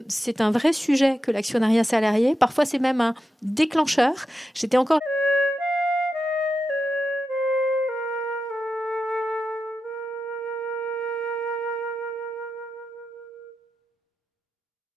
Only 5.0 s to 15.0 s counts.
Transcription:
\new Staff \with { instrumentName = "Flute" } { \time 4/4 \key bes \minor \tempo 4 = 47 des''8 f''8 ees''8 des''8 c''8 bes'8 a'4 | bes'1 | }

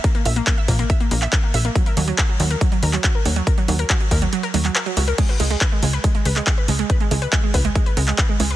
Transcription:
<<
  \new Staff \with { instrumentName = "Synth arpeggio sound" } { \clef bass \time 4/4 \key dis \phrygian \tempo 4 = 140 ais16 ais16 e''16 ais16 ais16 e''16 ais16 ais16 e''16 ais16 ais16 e''16 ais16 ais16 e''16 ais16 | fis16 ais'16 fis16 fis16 ais'16 fis16 fis16 ais'16 fis16 fis16 ais'16 fis16 fis16 ais'16 fis16 fis16 | ais'16 fis16 fis16 ais'16 fis16 fis16 ais'16 fis16 fis16 ais'16 fis16 fis16 ais'16 fis16 fis16 ais'16 | gis16 b'16 gis16 gis16 b'16 gis16 gis16 b'16 gis16 gis16 b'16 gis16 gis16 b'16 gis16 gis16 |
b'16 gis16 gis16 b'16 gis16 gis16 b'16 gis16 gis16 b'16 gis16 gis16 b'16 gis16 gis16 b'16 | }
  \new Staff \with { instrumentName = "Analog synth bass" } { \clef bass \time 4/4 \key dis \phrygian r8 ais,,8 r8 ais,,8 r8 ais,,8 r8 ais,,8 | r8 dis,8 r8 dis,8 r8 dis,8 r8 dis,8 | r8 dis,8 r8 dis,8 r8 dis,8 r8 cis,8 | r8 cis,8 r8 cis,8 r8 cis,8 r8 cis,8 |
r8 cis,8 r8 cis,8 r8 cis,8 r8 cis,8 | }
  \new DrumStaff \with { instrumentName = "Drums" } \drummode { \time 4/4 <hh bd>16 hh16 hho16 hh16 <hc hh bd>8 <hho bd>16 hh16 <hh bd>16 hh16 hho16 <hc hh>16 <hc hh bd>8 hho16 hh16 | <hh bd>16 hh16 hho16 hh16 <hc hh bd>8 hho16 hh16 <hh bd>16 hh16 hho16 <hc hh>16 <hc hh bd>8 hho16 hh16 | <hh bd>16 hh16 hho16 hh16 <hc hh bd>16 hh16 <hho bd>16 hh16 hh16 hh16 hho16 <hc hh>16 <hc hh>16 hh16 hho16 hh16 | <cymc hh bd>16 hh16 hho16 hh16 <hc hh bd>8 hho16 hh16 <hh bd>16 hh16 hho16 <hc hh>16 <hc hh bd>8 hho16 hh16 |
<hh bd>16 hh16 hho16 hh16 <hc hh bd>8 <hho bd>16 hh16 <hh bd>16 hh16 hho16 <hc hh>16 <hc hh bd>8 hho16 hh16 | }
>>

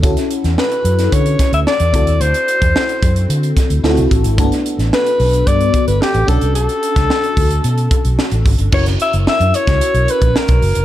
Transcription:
<<
  \new Staff \with { instrumentName = "Alto saxophone" } { \time 4/4 \key d \major \tempo 4 = 110 r4 b'4 cis''8. e''16 d''4 | c''2 r2 | r4 b'4 d''8. b'16 g'8 a'8 | a'2. r4 |
cis''8 e''8 e''8 cis''4 b'8 ais'4 | }
  \new Staff \with { instrumentName = "FM electric piano" } { \time 4/4 \key d \major <cis' e' fis' a'>2.~ <cis' e' fis' a'>8 <c' e' fis' a'>8~ | <c' e' fis' a'>2. <c' e' f' fis' a'>4 | <a b d' fis' a'>2.~ <a b d' fis' a'>8 <cis' d' fis' a'>8~ | <cis' d' fis' a'>2.~ <cis' d' fis' a'>8 r8 |
<cis' e' fis' ais'>1 | }
  \new Staff \with { instrumentName = "Fingered electric bass" } { \clef bass \time 4/4 \key d \major d,16 r8 e,16 r8 fis,8 d8 r16 d,16 r16 e,16 d,16 ees,16 | d,16 r8 e,16 r8 fis,8 d8 r16 d,16 d,16 c,16 a,,16 gis,,16 | g,,16 r8 a,,16 r8 b,,8 g,8 r16 g,,16 r16 a,,16 b,,16 c,16 | b,,16 r8 cis,16 r8 d,8 b,8 r16 b,,16 r16 a,,16 gis,,16 g,,16 |
fis,,8 r16 fis,,16 r16 fis,16 r16 cis,16 r16 b,,16 r16 ais,,16 r16 b,,16 fis,,16 f,,16 | }
  \new DrumStaff \with { instrumentName = "Drums" } \drummode { \time 4/4 <hh bd>16 <hh sn>16 hh16 <hh sn>16 sn16 hh16 hh16 <hh sn>16 <hh bd>16 hh16 <hh bd sn>16 hh16 sn16 hh16 <hh bd>16 hh16 | hh16 hh16 hh16 <hh bd>16 sn16 hh16 <hh bd>16 hh16 hh16 hh16 <hh bd sn>16 hh16 sn16 hh16 <hh bd>16 hh16 | <hh bd>16 <hh sn>16 hh16 <hh sn>16 sn16 hh16 hho16 hh16 <hh bd>16 hh16 <hh bd>16 hh16 sn16 hh16 <hh bd>16 hh16 | hh16 hh16 hh16 <hh bd sn>16 sn16 hh16 <hho bd>16 hh16 hh16 hh16 <hh bd>16 hh16 sn16 hh16 <hho bd>16 hh16 |
<cymc bd>16 <hh sn>16 hh16 hh16 sn16 hh16 hh16 <hh bd sn>16 hh16 hh16 hh16 <hh bd>16 sn16 <hh bd>16 hho16 hh16 | }
>>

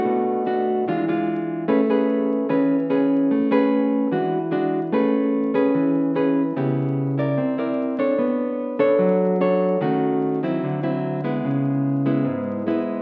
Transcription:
\new Staff \with { instrumentName = "Nylon-string guitar" } { \time 4/4 \key a \major \tempo 4 = 148 << { <a d' fis'>4 <a d' fis'>4 <gis d' f'>8 <gis d' f'>4. | <cis' gis' b'>8 <cis' gis' b'>4. <cis' gis' b'>8 r8 <cis' gis' b'>4~ | <cis' gis' b'>8 <cis' gis' b'>4. <gis d' fis'>8 r8 <gis d' fis'>8 r8 | <cis' gis' b'>4. <cis' gis' b'>4. <cis' gis' b'>8 r8 |
<b e' g'>4. <e' bes' d''>4 <e' bes' d''>4 <d' a' cis''>8~ | <d' a' cis''>4. <d' a' cis''>4. <d' a' cis''>4 | <a cis' fis'>4. <fis c' e'>4 <fis c' e'>4 <gis b e'>8~ | <gis b e'>4. <gis b e'>4. <gis b e'>4 | } \\ { b,2 e2 | a2 e2 | a2 e2 | a2 e2 |
cis2 c'2 | b2 fis2 | dis2 d2 | cis2 gis,2 | } >> }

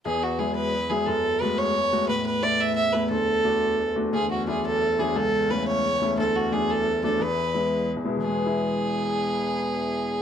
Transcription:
<<
  \new Staff \with { instrumentName = "Fiddle" } { \time 6/8 \key e \mixolydian \tempo 4. = 117 gis'8 fis'8 gis'8 b'4 gis'8 | a'4 b'8 cis''4. | b'8 b'8 d''8 e''8 e''8 b'8 | a'2~ a'8 r8 |
gis'8 fis'8 gis'8 a'4 gis'8 | a'4 b'8 cis''4. | a'8 fis'8 gis'8 a'4 a'8 | b'2 r4 |
gis'2.~ | gis'2. | }
  \new Staff \with { instrumentName = "Upright piano" } { \time 6/8 \key e \mixolydian e,4 <fis gis e'>4 r8 <fis gis e'>8 | fis,4 <gis a fis'>4 r8 <gis a fis'>8 | a,4 <a b e'>4 r8 <a b e'>8 | d,4 <a d' fis'>4 r8 <a d' fis'>8 |
d,4 <fis d' e'>4 r8 <fis d' e'>8 | cis,4 <a cis' e'>4 r8 <a cis' e'>8 | d,4 <fis a d'>4 r8 <fis a d'>8 | e,4 <gis b e'>4 r8 <gis b e'>8 |
<e, b, e gis b e'>2.~ | <e, b, e gis b e'>2. | }
  \new Staff \with { instrumentName = "Harmonium" } { \clef bass \time 6/8 \key e \mixolydian <e, e>2.~ | <e, e>2.~ | <e, e>2.~ | <e, e>2. |
<e, e>2.~ | <e, e>2.~ | <e, e>2.~ | <e, e>2. |
<e, e>2.~ | <e, e>2. | }
>>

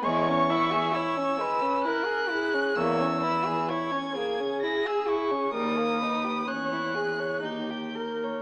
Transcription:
<<
  \new Staff \with { instrumentName = "Violin" } { \time 3/4 \key cis \dorian \tempo 4 = 65 cis'''4 e'''4 fis'''4 | e'''4 gis'''4 ais'''16 e'''16 cis'''8 | dis'''4 fis'''4 g'''4 | }
  \new Staff \with { instrumentName = "Viola" } { \time 3/4 \key cis \dorian cis''8 e''8 cis''8 b'8 ais'8 gis'8 | cis''8 b'8 cis''8 gis'4. | ais'8 b'8 cis''8 gis'8 g'8 ais'8 | }
  \new Staff \with { instrumentName = "Violin" } { \time 3/4 \key cis \dorian gis16 cis'16 e'16 gis'16 e'16 cis'16 gis16 cis'16 e'16 gis'16 e'16 cis'16 | ais16 cis'16 e'16 gis'16 e'16 cis'16 ais16 cis'16 e'16 gis'16 e'16 cis'16 | g16 ais16 dis'16 g'16 cis'16 e'16 gis'16 cis''16 dis'16 g'16 ais'16 cis''16 | }
  \new Staff \with { instrumentName = "Cello" } { \clef bass \time 3/4 \key cis \dorian e,4 r2 | e,4 r2 | dis,4 e,4 dis,4 | }
>>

